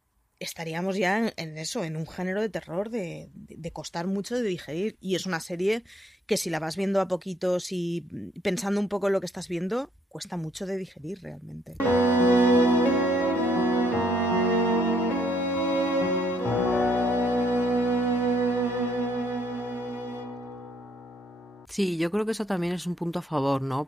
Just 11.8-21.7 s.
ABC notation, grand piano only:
X:1
M:4/4
L:1/8
Q:1/4=46
K:Bm
V:1 name="Grand piano"
(3F,, F, E (3c E F, (3F,, F, E (3c E F, | [B,,,B,,F,Fdf]8 |]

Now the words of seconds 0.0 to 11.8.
estaríamos ya en, eso, en un género de terror de, de, costar mucho de digerir. Y es una serie que si la vas viendo a poquitos y pensando un poco en lo que estás viendo, cuesta mucho de digerir realmente.